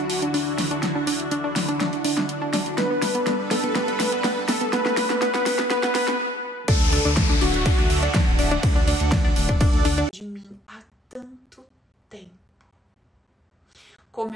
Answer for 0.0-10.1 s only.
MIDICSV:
0, 0, Header, 1, 7, 480
1, 0, Start_track
1, 0, Key_signature, 2, "major"
1, 0, Tempo, 487805
1, 814, Time_signature, 4, 2, 24, 8
1, 9930, End_track
2, 0, Start_track
2, 0, Title_t, "Analog synth lead"
2, 0, Program_c, 0, 81
2, 0, Note_on_c, 0, 66, 103
2, 242, Note_off_c, 0, 66, 0
2, 2734, Note_on_c, 0, 71, 94
2, 3362, Note_off_c, 0, 71, 0
2, 3454, Note_on_c, 0, 69, 89
2, 3676, Note_off_c, 0, 69, 0
2, 3693, Note_on_c, 0, 71, 99
2, 4321, Note_off_c, 0, 71, 0
2, 4414, Note_on_c, 0, 69, 91
2, 4636, Note_off_c, 0, 69, 0
2, 4654, Note_on_c, 0, 71, 107
2, 5116, Note_off_c, 0, 71, 0
2, 5135, Note_on_c, 0, 71, 100
2, 5596, Note_off_c, 0, 71, 0
2, 5616, Note_on_c, 0, 71, 105
2, 5836, Note_off_c, 0, 71, 0
2, 5854, Note_on_c, 0, 71, 109
2, 6076, Note_off_c, 0, 71, 0
2, 6575, Note_on_c, 0, 69, 99
2, 7202, Note_off_c, 0, 69, 0
2, 7294, Note_on_c, 0, 66, 101
2, 7922, Note_off_c, 0, 66, 0
2, 9930, End_track
3, 0, Start_track
3, 0, Title_t, "Analog synth pad"
3, 0, Program_c, 1, 89
3, 0, Note_on_c, 1, 50, 80
3, 0, Note_on_c, 1, 62, 75
3, 0, Note_on_c, 1, 64, 74
3, 0, Note_on_c, 1, 66, 91
3, 2696, Note_off_c, 1, 50, 0
3, 2696, Note_off_c, 1, 64, 0
3, 2696, Note_off_c, 1, 66, 0
3, 2733, Note_on_c, 1, 55, 86
3, 2734, Note_on_c, 1, 69, 78
3, 2735, Note_on_c, 1, 71, 91
3, 6055, Note_off_c, 1, 62, 0
3, 6060, Note_off_c, 1, 55, 0
3, 6060, Note_off_c, 1, 69, 0
3, 6061, Note_off_c, 1, 71, 0
3, 6574, Note_on_c, 1, 62, 87
3, 6574, Note_on_c, 1, 76, 82
3, 6574, Note_on_c, 1, 78, 95
3, 6575, Note_on_c, 1, 69, 78
3, 8475, Note_off_c, 1, 76, 0
3, 8494, Note_on_c, 1, 74, 78
3, 9930, Note_off_c, 1, 62, 0
3, 9930, Note_off_c, 1, 69, 0
3, 9930, Note_off_c, 1, 74, 0
3, 9930, Note_off_c, 1, 78, 0
3, 9930, End_track
4, 0, Start_track
4, 0, Title_t, "Synth pluck"
4, 0, Program_c, 2, 84
4, 220, Note_on_c, 2, 62, 71
4, 285, Note_off_c, 2, 62, 0
4, 335, Note_on_c, 2, 62, 86
4, 377, Note_off_c, 2, 62, 0
4, 573, Note_on_c, 2, 62, 72
4, 644, Note_off_c, 2, 62, 0
4, 699, Note_on_c, 2, 62, 82
4, 738, Note_off_c, 2, 62, 0
4, 938, Note_on_c, 2, 62, 80
4, 1004, Note_off_c, 2, 62, 0
4, 1054, Note_on_c, 2, 62, 77
4, 1096, Note_off_c, 2, 62, 0
4, 1293, Note_on_c, 2, 62, 83
4, 1364, Note_off_c, 2, 62, 0
4, 1417, Note_on_c, 2, 62, 80
4, 1457, Note_off_c, 2, 62, 0
4, 1657, Note_on_c, 2, 62, 72
4, 1723, Note_off_c, 2, 62, 0
4, 1772, Note_on_c, 2, 62, 80
4, 1816, Note_off_c, 2, 62, 0
4, 2012, Note_on_c, 2, 62, 77
4, 2084, Note_off_c, 2, 62, 0
4, 2137, Note_on_c, 2, 62, 73
4, 2177, Note_off_c, 2, 62, 0
4, 2377, Note_on_c, 2, 62, 80
4, 2443, Note_off_c, 2, 62, 0
4, 2493, Note_on_c, 2, 62, 72
4, 2536, Note_off_c, 2, 62, 0
4, 2733, Note_on_c, 2, 59, 78
4, 2804, Note_off_c, 2, 59, 0
4, 2857, Note_on_c, 2, 59, 73
4, 2897, Note_off_c, 2, 59, 0
4, 3097, Note_on_c, 2, 59, 72
4, 3163, Note_off_c, 2, 59, 0
4, 3211, Note_on_c, 2, 59, 77
4, 3255, Note_off_c, 2, 59, 0
4, 3452, Note_on_c, 2, 59, 68
4, 3524, Note_off_c, 2, 59, 0
4, 3576, Note_on_c, 2, 59, 71
4, 3617, Note_off_c, 2, 59, 0
4, 3692, Note_on_c, 2, 59, 80
4, 3764, Note_off_c, 2, 59, 0
4, 3816, Note_on_c, 2, 59, 75
4, 3857, Note_off_c, 2, 59, 0
4, 4057, Note_on_c, 2, 59, 72
4, 4123, Note_off_c, 2, 59, 0
4, 4172, Note_on_c, 2, 59, 82
4, 4216, Note_off_c, 2, 59, 0
4, 4412, Note_on_c, 2, 59, 72
4, 4484, Note_off_c, 2, 59, 0
4, 4537, Note_on_c, 2, 59, 75
4, 4577, Note_off_c, 2, 59, 0
4, 4653, Note_on_c, 2, 59, 81
4, 4724, Note_off_c, 2, 59, 0
4, 4777, Note_on_c, 2, 59, 78
4, 4817, Note_off_c, 2, 59, 0
4, 5018, Note_on_c, 2, 59, 74
4, 5084, Note_off_c, 2, 59, 0
4, 5133, Note_on_c, 2, 59, 82
4, 5204, Note_off_c, 2, 59, 0
4, 5257, Note_on_c, 2, 59, 81
4, 5297, Note_off_c, 2, 59, 0
4, 5498, Note_on_c, 2, 59, 74
4, 5564, Note_off_c, 2, 59, 0
4, 5614, Note_on_c, 2, 59, 84
4, 5685, Note_off_c, 2, 59, 0
4, 5739, Note_on_c, 2, 59, 79
4, 5778, Note_off_c, 2, 59, 0
4, 5853, Note_on_c, 2, 59, 82
4, 5924, Note_off_c, 2, 59, 0
4, 5978, Note_on_c, 2, 59, 78
4, 6018, Note_off_c, 2, 59, 0
4, 6574, Note_on_c, 2, 62, 82
4, 6574, Note_on_c, 2, 74, 57
4, 6616, Note_off_c, 2, 62, 0
4, 6616, Note_off_c, 2, 74, 0
4, 6814, Note_on_c, 2, 62, 82
4, 6815, Note_on_c, 2, 74, 55
4, 6885, Note_off_c, 2, 62, 0
4, 6885, Note_off_c, 2, 74, 0
4, 6938, Note_on_c, 2, 74, 52
4, 6939, Note_on_c, 2, 62, 75
4, 6978, Note_off_c, 2, 62, 0
4, 6978, Note_off_c, 2, 74, 0
4, 7179, Note_on_c, 2, 62, 81
4, 7179, Note_on_c, 2, 74, 53
4, 7244, Note_off_c, 2, 62, 0
4, 7244, Note_off_c, 2, 74, 0
4, 7294, Note_on_c, 2, 62, 77
4, 7294, Note_on_c, 2, 74, 55
4, 7336, Note_off_c, 2, 62, 0
4, 7336, Note_off_c, 2, 74, 0
4, 7534, Note_on_c, 2, 62, 79
4, 7534, Note_on_c, 2, 74, 57
4, 7605, Note_off_c, 2, 62, 0
4, 7605, Note_off_c, 2, 74, 0
4, 7659, Note_on_c, 2, 62, 77
4, 7659, Note_on_c, 2, 74, 52
4, 7698, Note_off_c, 2, 62, 0
4, 7698, Note_off_c, 2, 74, 0
4, 7898, Note_on_c, 2, 62, 72
4, 7899, Note_on_c, 2, 74, 53
4, 7964, Note_off_c, 2, 62, 0
4, 7964, Note_off_c, 2, 74, 0
4, 8014, Note_on_c, 2, 62, 87
4, 8014, Note_on_c, 2, 74, 62
4, 8057, Note_off_c, 2, 62, 0
4, 8057, Note_off_c, 2, 74, 0
4, 8253, Note_on_c, 2, 62, 73
4, 8253, Note_on_c, 2, 74, 52
4, 8324, Note_off_c, 2, 62, 0
4, 8324, Note_off_c, 2, 74, 0
4, 8378, Note_on_c, 2, 62, 81
4, 8378, Note_on_c, 2, 74, 55
4, 8418, Note_off_c, 2, 62, 0
4, 8418, Note_off_c, 2, 74, 0
4, 8618, Note_on_c, 2, 62, 86
4, 8618, Note_on_c, 2, 74, 57
4, 8684, Note_off_c, 2, 62, 0
4, 8684, Note_off_c, 2, 74, 0
4, 8732, Note_on_c, 2, 74, 54
4, 8733, Note_on_c, 2, 62, 80
4, 8775, Note_off_c, 2, 74, 0
4, 8776, Note_off_c, 2, 62, 0
4, 8973, Note_on_c, 2, 62, 77
4, 8973, Note_on_c, 2, 74, 57
4, 9044, Note_off_c, 2, 62, 0
4, 9044, Note_off_c, 2, 74, 0
4, 9097, Note_on_c, 2, 74, 57
4, 9098, Note_on_c, 2, 62, 77
4, 9137, Note_off_c, 2, 62, 0
4, 9137, Note_off_c, 2, 74, 0
4, 9337, Note_on_c, 2, 62, 73
4, 9337, Note_on_c, 2, 74, 53
4, 9403, Note_off_c, 2, 62, 0
4, 9403, Note_off_c, 2, 74, 0
4, 9453, Note_on_c, 2, 62, 81
4, 9453, Note_on_c, 2, 74, 56
4, 9496, Note_off_c, 2, 62, 0
4, 9496, Note_off_c, 2, 74, 0
4, 9693, Note_on_c, 2, 62, 76
4, 9693, Note_on_c, 2, 74, 55
4, 9764, Note_off_c, 2, 62, 0
4, 9764, Note_off_c, 2, 74, 0
4, 9818, Note_on_c, 2, 62, 80
4, 9818, Note_on_c, 2, 74, 54
4, 9858, Note_off_c, 2, 62, 0
4, 9858, Note_off_c, 2, 74, 0
4, 9930, End_track
5, 0, Start_track
5, 0, Title_t, "Detuned saw bass"
5, 0, Program_c, 3, 39
5, 6575, Note_on_c, 3, 38, 98
5, 6870, Note_off_c, 3, 38, 0
5, 6940, Note_on_c, 3, 38, 100
5, 7231, Note_off_c, 3, 38, 0
5, 7295, Note_on_c, 3, 26, 103
5, 7590, Note_off_c, 3, 26, 0
5, 7660, Note_on_c, 3, 38, 77
5, 7951, Note_off_c, 3, 38, 0
5, 8139, Note_on_c, 3, 26, 97
5, 8430, Note_off_c, 3, 26, 0
5, 8494, Note_on_c, 3, 38, 101
5, 8790, Note_off_c, 3, 38, 0
5, 8858, Note_on_c, 3, 38, 97
5, 9150, Note_off_c, 3, 38, 0
5, 9213, Note_on_c, 3, 26, 106
5, 9509, Note_off_c, 3, 26, 0
5, 9577, Note_on_c, 3, 38, 82
5, 9870, Note_off_c, 3, 38, 0
5, 9930, End_track
6, 0, Start_track
6, 0, Title_t, "Downlifter"
6, 0, Program_c, 4, 103
6, 6575, Note_on_c, 4, 60, 82
6, 9930, Note_off_c, 4, 60, 0
6, 9930, End_track
7, 0, Start_track
7, 0, Title_t, "Drums"
7, 95, Note_on_c, 9, 46, 96
7, 193, Note_off_c, 9, 46, 0
7, 220, Note_on_c, 9, 42, 52
7, 318, Note_off_c, 9, 42, 0
7, 335, Note_on_c, 9, 46, 61
7, 434, Note_off_c, 9, 46, 0
7, 574, Note_on_c, 9, 38, 58
7, 574, Note_on_c, 9, 46, 103
7, 673, Note_off_c, 9, 38, 0
7, 673, Note_off_c, 9, 46, 0
7, 700, Note_on_c, 9, 42, 56
7, 798, Note_off_c, 9, 42, 0
7, 814, Note_on_c, 9, 38, 60
7, 814, Note_on_c, 9, 42, 65
7, 913, Note_off_c, 9, 38, 0
7, 913, Note_off_c, 9, 42, 0
7, 1054, Note_on_c, 9, 46, 114
7, 1153, Note_off_c, 9, 46, 0
7, 1179, Note_on_c, 9, 42, 50
7, 1277, Note_off_c, 9, 42, 0
7, 1293, Note_on_c, 9, 42, 63
7, 1391, Note_off_c, 9, 42, 0
7, 1534, Note_on_c, 9, 38, 62
7, 1534, Note_on_c, 9, 46, 111
7, 1632, Note_off_c, 9, 38, 0
7, 1632, Note_off_c, 9, 46, 0
7, 1659, Note_on_c, 9, 42, 51
7, 1758, Note_off_c, 9, 42, 0
7, 1774, Note_on_c, 9, 38, 63
7, 1774, Note_on_c, 9, 42, 66
7, 1873, Note_off_c, 9, 38, 0
7, 1873, Note_off_c, 9, 42, 0
7, 1898, Note_on_c, 9, 42, 37
7, 1996, Note_off_c, 9, 42, 0
7, 2012, Note_on_c, 9, 46, 107
7, 2111, Note_off_c, 9, 46, 0
7, 2139, Note_on_c, 9, 38, 59
7, 2139, Note_on_c, 9, 42, 49
7, 2237, Note_off_c, 9, 38, 0
7, 2237, Note_off_c, 9, 42, 0
7, 2254, Note_on_c, 9, 42, 63
7, 2352, Note_off_c, 9, 42, 0
7, 2494, Note_on_c, 9, 38, 73
7, 2494, Note_on_c, 9, 46, 114
7, 2592, Note_off_c, 9, 38, 0
7, 2592, Note_off_c, 9, 46, 0
7, 2618, Note_on_c, 9, 42, 55
7, 2717, Note_off_c, 9, 42, 0
7, 2734, Note_on_c, 9, 38, 74
7, 2734, Note_on_c, 9, 42, 68
7, 2833, Note_off_c, 9, 38, 0
7, 2833, Note_off_c, 9, 42, 0
7, 2974, Note_on_c, 9, 38, 80
7, 2974, Note_on_c, 9, 46, 109
7, 3072, Note_off_c, 9, 38, 0
7, 3072, Note_off_c, 9, 46, 0
7, 3098, Note_on_c, 9, 42, 50
7, 3197, Note_off_c, 9, 42, 0
7, 3214, Note_on_c, 9, 38, 74
7, 3214, Note_on_c, 9, 42, 60
7, 3312, Note_off_c, 9, 38, 0
7, 3312, Note_off_c, 9, 42, 0
7, 3453, Note_on_c, 9, 38, 78
7, 3453, Note_on_c, 9, 46, 112
7, 3552, Note_off_c, 9, 38, 0
7, 3552, Note_off_c, 9, 46, 0
7, 3578, Note_on_c, 9, 42, 50
7, 3677, Note_off_c, 9, 42, 0
7, 3694, Note_on_c, 9, 38, 82
7, 3694, Note_on_c, 9, 42, 60
7, 3792, Note_off_c, 9, 38, 0
7, 3792, Note_off_c, 9, 42, 0
7, 3819, Note_on_c, 9, 42, 38
7, 3918, Note_off_c, 9, 42, 0
7, 3933, Note_on_c, 9, 38, 81
7, 3933, Note_on_c, 9, 46, 113
7, 4032, Note_off_c, 9, 38, 0
7, 4032, Note_off_c, 9, 46, 0
7, 4058, Note_on_c, 9, 42, 53
7, 4157, Note_off_c, 9, 42, 0
7, 4173, Note_on_c, 9, 38, 93
7, 4173, Note_on_c, 9, 46, 69
7, 4272, Note_off_c, 9, 38, 0
7, 4272, Note_off_c, 9, 46, 0
7, 4413, Note_on_c, 9, 38, 92
7, 4413, Note_on_c, 9, 46, 119
7, 4511, Note_off_c, 9, 38, 0
7, 4511, Note_off_c, 9, 46, 0
7, 4538, Note_on_c, 9, 42, 50
7, 4636, Note_off_c, 9, 42, 0
7, 4654, Note_on_c, 9, 38, 94
7, 4654, Note_on_c, 9, 42, 67
7, 4752, Note_off_c, 9, 38, 0
7, 4752, Note_off_c, 9, 42, 0
7, 4777, Note_on_c, 9, 38, 83
7, 4876, Note_off_c, 9, 38, 0
7, 4892, Note_on_c, 9, 38, 94
7, 4892, Note_on_c, 9, 46, 113
7, 4991, Note_off_c, 9, 38, 0
7, 4991, Note_off_c, 9, 46, 0
7, 5018, Note_on_c, 9, 38, 82
7, 5018, Note_on_c, 9, 42, 50
7, 5116, Note_off_c, 9, 38, 0
7, 5116, Note_off_c, 9, 42, 0
7, 5133, Note_on_c, 9, 38, 96
7, 5133, Note_on_c, 9, 42, 62
7, 5232, Note_off_c, 9, 38, 0
7, 5232, Note_off_c, 9, 42, 0
7, 5258, Note_on_c, 9, 38, 85
7, 5258, Note_on_c, 9, 42, 35
7, 5357, Note_off_c, 9, 38, 0
7, 5357, Note_off_c, 9, 42, 0
7, 5373, Note_on_c, 9, 38, 101
7, 5373, Note_on_c, 9, 46, 111
7, 5472, Note_off_c, 9, 38, 0
7, 5472, Note_off_c, 9, 46, 0
7, 5498, Note_on_c, 9, 38, 87
7, 5498, Note_on_c, 9, 42, 49
7, 5596, Note_off_c, 9, 38, 0
7, 5596, Note_off_c, 9, 42, 0
7, 5613, Note_on_c, 9, 38, 103
7, 5613, Note_on_c, 9, 42, 61
7, 5711, Note_off_c, 9, 38, 0
7, 5711, Note_off_c, 9, 42, 0
7, 5738, Note_on_c, 9, 38, 95
7, 5738, Note_on_c, 9, 42, 37
7, 5836, Note_off_c, 9, 38, 0
7, 5836, Note_off_c, 9, 42, 0
7, 5853, Note_on_c, 9, 38, 104
7, 5853, Note_on_c, 9, 46, 113
7, 5951, Note_off_c, 9, 38, 0
7, 5951, Note_off_c, 9, 46, 0
7, 5978, Note_on_c, 9, 38, 88
7, 5978, Note_on_c, 9, 42, 49
7, 6077, Note_off_c, 9, 38, 0
7, 6077, Note_off_c, 9, 42, 0
7, 6574, Note_on_c, 9, 42, 76
7, 6574, Note_on_c, 9, 51, 71
7, 6575, Note_on_c, 9, 36, 115
7, 6672, Note_off_c, 9, 42, 0
7, 6672, Note_off_c, 9, 51, 0
7, 6673, Note_off_c, 9, 36, 0
7, 6813, Note_on_c, 9, 46, 107
7, 6911, Note_off_c, 9, 46, 0
7, 6938, Note_on_c, 9, 42, 52
7, 7037, Note_off_c, 9, 42, 0
7, 7052, Note_on_c, 9, 38, 119
7, 7054, Note_on_c, 9, 42, 65
7, 7054, Note_on_c, 9, 51, 65
7, 7055, Note_on_c, 9, 36, 120
7, 7151, Note_off_c, 9, 38, 0
7, 7152, Note_off_c, 9, 42, 0
7, 7152, Note_off_c, 9, 51, 0
7, 7153, Note_off_c, 9, 36, 0
7, 7295, Note_on_c, 9, 46, 107
7, 7393, Note_off_c, 9, 46, 0
7, 7419, Note_on_c, 9, 42, 54
7, 7518, Note_off_c, 9, 42, 0
7, 7534, Note_on_c, 9, 42, 70
7, 7534, Note_on_c, 9, 51, 66
7, 7535, Note_on_c, 9, 36, 122
7, 7633, Note_off_c, 9, 36, 0
7, 7633, Note_off_c, 9, 42, 0
7, 7633, Note_off_c, 9, 51, 0
7, 7659, Note_on_c, 9, 42, 40
7, 7758, Note_off_c, 9, 42, 0
7, 7774, Note_on_c, 9, 46, 103
7, 7872, Note_off_c, 9, 46, 0
7, 7899, Note_on_c, 9, 42, 55
7, 7997, Note_off_c, 9, 42, 0
7, 8013, Note_on_c, 9, 38, 125
7, 8014, Note_on_c, 9, 46, 64
7, 8014, Note_on_c, 9, 51, 65
7, 8015, Note_on_c, 9, 36, 121
7, 8111, Note_off_c, 9, 38, 0
7, 8113, Note_off_c, 9, 36, 0
7, 8113, Note_off_c, 9, 46, 0
7, 8113, Note_off_c, 9, 51, 0
7, 8253, Note_on_c, 9, 46, 111
7, 8352, Note_off_c, 9, 46, 0
7, 8378, Note_on_c, 9, 42, 59
7, 8477, Note_off_c, 9, 42, 0
7, 8494, Note_on_c, 9, 36, 123
7, 8494, Note_on_c, 9, 42, 70
7, 8494, Note_on_c, 9, 51, 69
7, 8592, Note_off_c, 9, 42, 0
7, 8592, Note_off_c, 9, 51, 0
7, 8593, Note_off_c, 9, 36, 0
7, 8733, Note_on_c, 9, 46, 112
7, 8832, Note_off_c, 9, 46, 0
7, 8858, Note_on_c, 9, 42, 54
7, 8956, Note_off_c, 9, 42, 0
7, 8971, Note_on_c, 9, 38, 120
7, 8973, Note_on_c, 9, 42, 62
7, 8973, Note_on_c, 9, 51, 63
7, 8974, Note_on_c, 9, 36, 123
7, 9070, Note_off_c, 9, 38, 0
7, 9071, Note_off_c, 9, 42, 0
7, 9071, Note_off_c, 9, 51, 0
7, 9073, Note_off_c, 9, 36, 0
7, 9212, Note_on_c, 9, 46, 117
7, 9310, Note_off_c, 9, 46, 0
7, 9337, Note_on_c, 9, 42, 53
7, 9339, Note_on_c, 9, 36, 69
7, 9435, Note_off_c, 9, 42, 0
7, 9437, Note_off_c, 9, 36, 0
7, 9452, Note_on_c, 9, 42, 65
7, 9452, Note_on_c, 9, 51, 65
7, 9454, Note_on_c, 9, 36, 127
7, 9551, Note_off_c, 9, 42, 0
7, 9551, Note_off_c, 9, 51, 0
7, 9552, Note_off_c, 9, 36, 0
7, 9577, Note_on_c, 9, 42, 37
7, 9676, Note_off_c, 9, 42, 0
7, 9693, Note_on_c, 9, 46, 105
7, 9791, Note_off_c, 9, 46, 0
7, 9818, Note_on_c, 9, 42, 52
7, 9916, Note_off_c, 9, 42, 0
7, 9930, End_track
0, 0, End_of_file